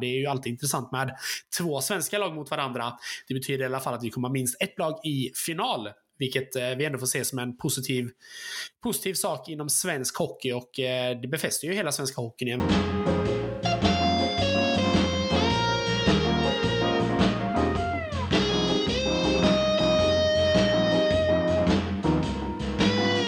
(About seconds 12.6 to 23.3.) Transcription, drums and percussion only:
12.69 kick, snare, closed hi-hat
13.06 snare, closed hi-hat
13.25 kick, snare, closed hi-hat
13.63 snare, closed hi-hat
13.82 kick, snare, closed hi-hat
14.18 snare, closed hi-hat
14.38 kick, closed hi-hat
14.74 snare, closed hi-hat
14.93 kick, snare, closed hi-hat
15.30 snare, closed hi-hat
15.50 kick, closed hi-hat
15.86 snare, closed hi-hat
16.06 kick, snare, closed hi-hat
16.43 snare, closed hi-hat
16.63 kick, closed hi-hat
17.00 snare, closed hi-hat
17.19 kick, snare, closed hi-hat
17.56 snare, closed hi-hat
17.75 kick, closed hi-hat
18.12 snare, closed hi-hat
18.31 kick, snare, closed hi-hat
18.67 snare, closed hi-hat
18.87 kick, closed hi-hat
19.23 snare, closed hi-hat
19.43 kick, snare, closed hi-hat
19.79 snare, closed hi-hat
19.99 kick, snare, closed hi-hat
20.35 snare, closed hi-hat
20.54 kick, snare, closed hi-hat
20.91 snare, closed hi-hat
21.10 kick, closed hi-hat
21.48 snare, closed hi-hat
21.67 kick, snare, closed hi-hat
22.03 snare, closed hi-hat
22.23 kick, snare, closed hi-hat
22.59 snare, closed hi-hat
22.79 kick, snare, closed hi-hat
23.15 snare, closed hi-hat

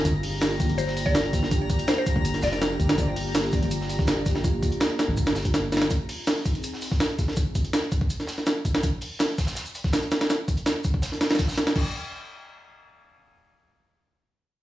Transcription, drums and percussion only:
0.05 kick, closed hi-hat, shaker
0.23 closed hi-hat, open hi-hat
0.41 snare, closed hi-hat, shaker
0.60 kick, closed hi-hat, shaker
0.69 closed hi-hat
0.78 closed hi-hat, shaker
0.87 snare
0.97 open hi-hat, shaker
1.05 kick, snare
1.15 snare, closed hi-hat, shaker
1.25 closed hi-hat
1.32 kick, snare, closed hi-hat, shaker
1.43 snare
1.51 kick, closed hi-hat, shaker
1.70 kick, closed hi-hat, shaker
1.79 closed hi-hat
1.88 snare, closed hi-hat, shaker
2.06 kick, closed hi-hat, shaker
2.16 kick
2.25 closed hi-hat, shaker
2.34 snare, closed hi-hat
2.42 snare, closed hi-hat, shaker
2.52 snare, closed hi-hat
2.62 snare, closed hi-hat, shaker
2.80 kick, closed hi-hat, shaker
2.89 snare, closed hi-hat
2.98 kick, closed hi-hat, shaker
3.16 closed hi-hat, open hi-hat
3.35 snare, closed hi-hat, shaker
3.52 kick, closed hi-hat, shaker
3.63 closed hi-hat
3.71 closed hi-hat, shaker
3.81 snare
3.89 open hi-hat, shaker
3.99 kick, snare
4.07 snare, closed hi-hat, shaker
4.17 closed hi-hat
4.26 kick, snare, closed hi-hat, shaker
4.35 snare
4.44 kick, closed hi-hat, shaker
4.63 kick, closed hi-hat, shaker
4.72 closed hi-hat
4.80 snare, closed hi-hat, shaker
4.99 snare, closed hi-hat, shaker
5.17 kick, closed hi-hat, shaker
5.26 snare, closed hi-hat
5.35 snare, shaker
5.44 kick, closed hi-hat
5.54 snare, closed hi-hat, shaker
5.72 snare, closed hi-hat, shaker
5.77 snare, closed hi-hat
5.81 snare, closed hi-hat
5.90 kick, closed hi-hat, shaker
6.09 closed hi-hat, open hi-hat
6.27 snare, closed hi-hat, shaker
6.45 kick, closed hi-hat, shaker
6.55 closed hi-hat
6.63 closed hi-hat, shaker
6.74 snare
6.81 open hi-hat, shaker
6.91 kick, snare
7.00 snare, closed hi-hat, shaker
7.10 closed hi-hat
7.18 kick, snare, closed hi-hat, shaker
7.28 snare
7.36 kick, closed hi-hat, shaker
7.55 kick, closed hi-hat, shaker
7.64 closed hi-hat
7.73 snare, closed hi-hat, shaker
7.91 kick, closed hi-hat, shaker
8.01 kick
8.10 closed hi-hat, shaker
8.20 snare, closed hi-hat
8.27 snare, closed hi-hat, shaker
8.38 snare, closed hi-hat
8.46 snare, closed hi-hat, shaker
8.65 kick, closed hi-hat, shaker
8.74 snare, closed hi-hat
8.83 kick, closed hi-hat, shaker
9.01 closed hi-hat, open hi-hat
9.19 snare, closed hi-hat, shaker
9.38 kick, snare, closed hi-hat, shaker
9.47 snare, closed hi-hat, shaker
9.55 snare, closed hi-hat, shaker
9.65 shaker
9.74 open hi-hat, shaker
9.84 kick, snare
9.93 snare, closed hi-hat, shaker
10.03 closed hi-hat
10.11 snare, closed hi-hat, shaker
10.21 snare, closed hi-hat
10.30 snare, closed hi-hat, shaker
10.48 kick, closed hi-hat, shaker
10.57 closed hi-hat
10.66 snare, closed hi-hat, shaker
10.84 kick, closed hi-hat, shaker
10.94 kick
11.02 snare, closed hi-hat, shaker
11.12 snare, closed hi-hat
11.21 snare, closed hi-hat, shaker
11.30 snare, closed hi-hat
11.35 snare, closed hi-hat, shaker
11.39 kick, snare, closed hi-hat
11.48 snare, shaker
11.52 snare, shaker
11.57 snare, closed hi-hat, shaker
11.66 snare, closed hi-hat
11.76 kick, crash

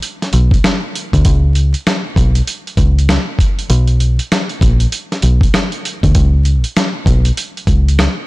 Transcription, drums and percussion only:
0.03 closed hi-hat
0.22 snare, closed hi-hat
0.33 closed hi-hat
0.51 kick, closed hi-hat
0.64 cross-stick, snare, closed hi-hat
0.95 closed hi-hat
1.13 kick, closed hi-hat
1.25 kick, closed hi-hat
1.55 closed hi-hat
1.74 closed hi-hat
1.87 cross-stick, snare, closed hi-hat
2.16 kick, closed hi-hat
2.35 closed hi-hat
2.47 closed hi-hat
2.67 closed hi-hat
2.77 kick, closed hi-hat
2.99 closed hi-hat
3.09 cross-stick, snare, closed hi-hat
3.39 kick, closed hi-hat
3.59 closed hi-hat
3.70 closed hi-hat
3.87 closed hi-hat
4.00 closed hi-hat
4.19 closed hi-hat
4.32 cross-stick, snare, closed hi-hat
4.49 closed hi-hat
4.61 kick, closed hi-hat
4.80 closed hi-hat
4.92 closed hi-hat
5.12 snare, closed hi-hat
5.22 closed hi-hat
5.41 kick, closed hi-hat
5.54 cross-stick, snare, closed hi-hat
5.72 closed hi-hat
5.85 closed hi-hat
6.03 kick, closed hi-hat
6.15 kick, closed hi-hat
6.45 closed hi-hat
6.64 closed hi-hat
6.77 cross-stick, snare, closed hi-hat
7.06 kick, closed hi-hat
7.25 closed hi-hat
7.37 closed hi-hat
7.57 closed hi-hat
7.67 kick, closed hi-hat
7.88 closed hi-hat
7.99 cross-stick, snare, closed hi-hat

